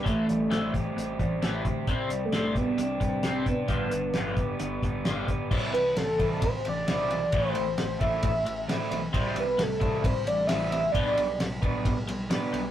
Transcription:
<<
  \new Staff \with { instrumentName = "Analog synth lead" } { \time 4/4 \key c \major \tempo 4 = 132 a2 r2 | c'8. a8. b8 c'4. b8~ | b2. r4 | r8 b'8 a'4 c''8 d''8 d''4 |
c''4. e''2 r8 | r8 b'8 a'4 c''8 d''8 e''8 e''8 | d''4 r2. | }
  \new Staff \with { instrumentName = "Overdriven electric guitar" } { \time 4/4 \key c \major a,8 g8 c'8 g'8 c'8 g8 g'8 c'8 | c8 g8 d'8 g'8 d'8 g8 g'8 d'8 | g,8 g8 b8 g'8 b8 g8 g'8 b8 | <e g c' e'>8 r4 <e g c' e'>8 r4 <e g c' e'>8 r8 |
<e a c' e'>8 r4 <e a c' e'>8 r4 <e a c' e'>8 r8 | <e g c' e'>8 r4 <e g c' e'>8 r4 <e g c' e'>8 r8 | <b d' g' b'>8 r4 <b d' g' b'>8 r4 <b d' g' b'>8 r8 | }
  \new Staff \with { instrumentName = "Overdriven electric guitar" } { \clef bass \time 4/4 \key c \major <a, e a>8 <a, e>8 <a, e a>8 <a, e>8 <a, e>8 <a, e>8 <a, e a>8 <a, e>8 | <c g c'>8 <c g>8 <c g c'>8 <c g>8 <c g>8 <c g>8 <c g c'>8 <c g>8 | <g, d f>8 <g, d>8 <g, d f>8 <g, d>8 <g, d>8 <g, d>8 <g, d f>8 <g, d>8 | <c e g>8 <c e>8 <c e>8 <c e>8 <c e>8 <c e>8 <c e>8 <c e>8 |
<a, e a>8 <a, e>8 <a, e>8 <a, e>8 <a, e>8 <a, e>8 <a, e>8 <a, e>8 | <c g c'>8 <c g>8 <c g>8 <c g>8 <c g>8 <c g>8 <c g>8 <c g>8 | <b, g b>8 <b, g>8 <b, g>8 <b, g>8 <b, g>8 <b, g>8 <b, g>8 <b, g>8 | }
  \new Staff \with { instrumentName = "Fingered electric bass" } { \clef bass \time 4/4 \key c \major a,,8 a,,8 a,,4 a,,8 a,,8 a,,8 d,8 | c,8 c,8 c,4 c,8 c,8 c,8 c8 | g,,8 g,,8 g,,4 g,,8 g,,8 g,,8 g,8 | c,8 c,8 c,8 c,8 c,8 a,,8 b,,4 |
a,,8 a,,8 a,,8 a,,8 a,,8 a,,8 a,8 b,,8 | c,8 c,8 c,8 c,8 c,8 a,,8 a,,4 | b,,8 b,,8 b,,8 b,,8 b,,8 b,,8 b,8 b,,8 | }
  \new DrumStaff \with { instrumentName = "Drums" } \drummode { \time 4/4 <hh bd>8 hh8 <hh sn>8 <hh bd>8 hh8 <hh bd>8 <hh sn>8 <hh bd>8 | <hh bd>8 hh8 <hh sn>8 <hh bd>8 hh8 <hh bd>8 <hh sn>8 <hh bd>8 | <hh bd>8 hh8 <hh sn>8 <hh bd>8 hh8 <hh bd>8 <hh sn>8 <hh bd>8 | <cymc bd>8 cymr8 <cymr sn>8 <bd cymr>8 <bd cymr>8 cymr8 <cymr sn>8 cymr8 |
<bd cymr>8 cymr8 <cymr sn>8 <bd cymr>8 <bd cymr>8 cymr8 <cymr sn>8 cymr8 | <bd cymr>8 cymr8 <cymr sn>8 <bd cymr>8 <bd cymr>8 cymr8 <cymr sn>8 cymr8 | <bd cymr>8 cymr8 <cymr sn>8 <bd cymr>8 <bd cymr>8 cymr8 <cymr sn>8 cymr8 | }
>>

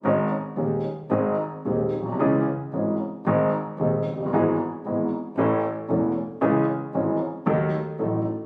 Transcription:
<<
  \new Staff \with { instrumentName = "Grand piano" } { \clef bass \time 4/4 \key cis \minor \tempo 4 = 114 <gis,, gis, dis gis cis' gis'>8 r8 <dis,, dis, dis gis cis' gis'>8 r8 <gis,, gis, dis gis bis gis'>8 r8 <dis,, dis, dis gis bis gis'>8 r32 ais,,32 b,,32 bis,,32 | <cis, cis e gis cis' gis'>8 r8 <gis,, gis, e gis cis' gis'>8 r8 <gis,, gis, dis gis bis gis'>8 r8 <dis,, dis, dis gis bis gis'>8 r32 eis,,32 fis,,32 g,,32 | <gis,, gis, e gis b gis'>8 r8 <gis,, gis, e gis b gis'>8 r8 <a,, a, e a cis' a'>8 r8 <e,, e, e a cis' a'>8 r8 | <cis, cis e gis cis' gis'>8 r8 <gis,, gis, e gis cis' gis'>8 r8 <dis, dis fis a dis' a'>8 r8 <a,, a, fis a dis' a'>8 r8 | }
  \new Staff \with { instrumentName = "Double bass" } { \clef bass \time 4/4 \key cis \minor gis,,8 r8 dis,8 r8 gis,,8 r8 dis,8 b,,8 | cis,8 r8 gis,,8 r8 gis,,8 r8 dis,8 fis,,8 | gis,,8 r8 gis,,8 r8 a,,8 r8 e,,8 r8 | cis,8 r8 gis,,8 r8 dis,8 r8 a,,8 r8 | }
>>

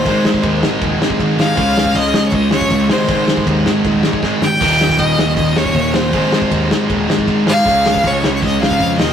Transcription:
<<
  \new Staff \with { instrumentName = "Violin" } { \time 4/4 \key aes \major \tempo 4 = 158 c''4. r2 f''8~ | f''4 ees''8.~ ees''32 des''32 ees''8 des''4 c''8~ | c''4. r2 g''8~ | g''4 ees''4 ees''8 des''4 c''8~ |
c''4. r2 f''8~ | f''4 des''8. des''16 ees''8 f''4 ees''8 | }
  \new Staff \with { instrumentName = "Distorted electric guitar" } { \clef bass \time 4/4 \key aes \major <aes, ees aes>2~ <aes, ees aes>8 <aes, ees aes>8 <aes, ees aes>4 | <des aes des'>2~ <des aes des'>8 <des aes des'>8 <des aes des'>8 <aes, ees aes>8~ | <aes, ees aes>2 <aes, ees aes>8 <aes, ees aes>4 r8 | <ees, bes, ees>2~ <ees, bes, ees>8 <ees, bes, ees>8 <ees, bes, ees>4 |
<aes, ees aes>2~ <aes, ees aes>8 <aes, ees aes>8 <aes, ees aes>4 | <des aes des'>2~ <des aes des'>8 <des aes des'>8 <des aes des'>8 <ees, bes, ees>8 | }
  \new Staff \with { instrumentName = "Distorted electric guitar" } { \clef bass \time 4/4 \key aes \major <aes, ees aes>2.~ <aes, ees aes>8 <aes, ees aes>8 | <des aes des'>2.~ <des aes des'>8 <aes, ees aes>8~ | <aes, ees aes>2. <aes, ees aes>8 r8 | <ees, bes, ees>2.~ <ees, bes, ees>8 <ees, bes, ees>8 |
<aes, ees aes>2.~ <aes, ees aes>8 <aes, ees aes>8 | <des aes des'>2.~ <des aes des'>8 <ees, bes, ees>8 | }
  \new Staff \with { instrumentName = "Overdriven electric guitar" } { \clef bass \time 4/4 \key aes \major <aes, ees aes>1 | <des aes des'>2.~ <des aes des'>8 <aes, ees aes>8~ | <aes, ees aes>2.~ <aes, ees aes>8 r8 | <ees, bes, ees>1 |
<aes, ees aes>1 | <des aes des'>2.~ <des aes des'>8 <ees, bes, ees>8 | }
  \new Staff \with { instrumentName = "Picked electric bass" } { \clef bass \time 4/4 \key aes \major aes,,4 ees,8 aes,,8 ees,,8 aes,,8 aes,,8 aes,,8 | des,4 des,8 des,8 des,8 des,8 des,8 aes,,8 | aes,,4 ees,8 aes,,8 ees,,8 aes,,8 aes,,8 aes,,8 | ees,,4 ees,,8 ees,,8 ees,,8 ees,,8 ees,,8 ees,,8 |
aes,,4 ees,8 aes,,8 ees,,8 aes,,8 aes,,8 aes,,8 | des,4 des,8 des,8 des,8 des,8 f,8 ees,,8 | }
  \new DrumStaff \with { instrumentName = "Drums" } \drummode { \time 4/4 <bd cymr>8 sn16 bd16 <bd cymr>8 sn8 <bd cymr>8 sn16 bd16 <bd cymr>8 sn8 | <bd cymr>8 sn16 bd16 <bd cymr>8 sn8 <bd cymr>8 sn16 bd16 <bd cymr>8 sn8 | <bd cymr>8 sn16 bd16 <bd cymr>8 sn8 <bd cymr>8 sn16 bd16 <bd sn>8 sn8 | <cymc bd>8 sn16 bd16 <bd cymr>8 sn8 <bd cymr>8 sn16 bd16 <bd cymr>8 sn8 |
<bd cymr>8 sn16 bd16 <bd cymr>8 sn8 <bd cymr>8 sn16 bd16 <bd cymr>8 sn8 | <bd cymr>8 sn16 bd16 <bd cymr>8 sn8 <bd cymr>8 sn16 bd16 <bd cymr>8 sn8 | }
>>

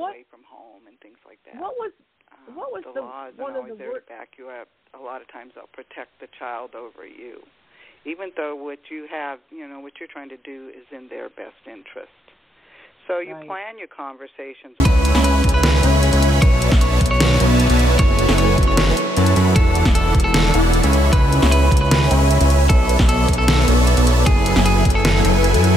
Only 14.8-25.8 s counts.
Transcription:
<<
  \new Staff \with { instrumentName = "Supersaw synth" } { \time 4/4 \key fis \minor \tempo 4 = 153 <cis' cis'' e'' gis'' b''>8. <cis' cis'' e'' gis'' b''>8. <cis' cis'' e'' gis'' b''>4 <cis' cis'' e'' gis'' b''>8. <cis' cis'' e'' gis'' b''>8. | <b b' cis'' d'' e'' a''>8. <b b' cis'' d'' e'' a''>8. <b b' cis'' d'' e'' a''>4 <b b' cis'' d'' e'' a''>8. <b b' cis'' d'' e'' a''>8. | <fis e' a' b' gis''>8. <fis e' a' b' gis''>8. <fis e' a' b' gis''>4 r8 <fis e' a' b' a''>8 <fis e' a' b' b''>8 | <e e' d'' fis'' a''>8. <e e' d'' fis'' a''>8. <e e' d'' fis'' a''>4 <e e' d'' fis'' a''>8. <cis' cis'' e'' gis'' b''>8. |
<cis' cis'' e'' gis'' b''>8. <cis' cis'' e'' gis'' b''>8. <cis' cis'' e'' gis'' b''>4 <cis' cis'' e'' gis'' b''>8. <cis' cis'' e'' gis'' b''>8. | <b b' cis'' d'' e'' a''>8. <b b' cis'' d'' e'' a''>8. <b b' cis'' d'' e'' a''>4 <b b' cis'' d'' e'' a''>8. <b b' cis'' d'' e'' a''>8. | <fis e' a' b' gis''>8. <fis e' a' b' gis''>8. <fis e' a' b' gis''>4 <fis e' a' b' gis''>8. <fis e' a' b' gis''>8. | }
  \new Staff \with { instrumentName = "Clean electric guitar" } { \time 4/4 \key fis \minor b'8. r16 b'8. b'8. r4. | cis''8. r16 cis''8. cis''8. r4. | cis''8. r16 cis''8. cis''8. r4. | a'8. r16 a'8. a'8. r4. |
b'8. r16 b'8. b'8. r4. | a'8. r16 a'8. a'8. r4. | gis'8. r16 gis'8. a'8. r4. | }
  \new Staff \with { instrumentName = "Analog synth bass" } { \clef bass \time 4/4 \key fis \minor cis,8. cis,8. cis,4 cis,8. cis,8. | b,,8. r8. b,,4 b,,8. b,,8. | fis,,8. fis,,8. fis,,4 r8 fis,8 fis,8 | e,,8. e,,8. e,,4 e,,8. cis,8. |
cis,8. cis,8. cis,4 cis,8. cis,8. | b,,8. b,,8. b,,4 b,,8. b,,8. | r8. fis,,8. r4 fis,,8. fis,8. | }
  \new DrumStaff \with { instrumentName = "Drums" } \drummode { \time 4/4 <hh bd>8 hh16 sn16 hh8 <hh bd>32 hh16. <hh sn>8 hh8 hh16 hh16 hh8 | <hh bd>8 hh16 <bd sn>16 hh8 <hh bd>32 hh16. <hh sn>8 hh8 hh16 hh16 hh8 | <hh bd>8 hh16 sn16 hh8 <hh bd>32 hh16. <hh sn>8 hh8 hh16 hh16 hh8 | <hh bd>8 hh16 <bd sn>16 hh8 <hh bd>32 hh16. <hh sn>8 hh8 hh16 hh16 hh8 |
<hh bd>8 hh16 sn16 hh8 <hh bd>32 hh16. <hh sn>8 hh8 hh16 hh16 hh8 | <hh bd>8 hh16 <bd sn>16 hh8 <hh bd>32 hh16. <hh sn>8 hh8 hh16 hh16 hh8 | <hh bd>8 hh16 sn16 hh8 <hh bd>32 hh16. <hh sn>8 hh8 hh16 hh16 hh8 | }
>>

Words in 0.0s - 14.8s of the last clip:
what, away from home and things like that. What was um, what was the, the law isn't one always of the there to back you up. A lot of times they'll protect the child over you, even though what you have, you know, what you're trying to do is in their best interest. So you Right. plan your conversations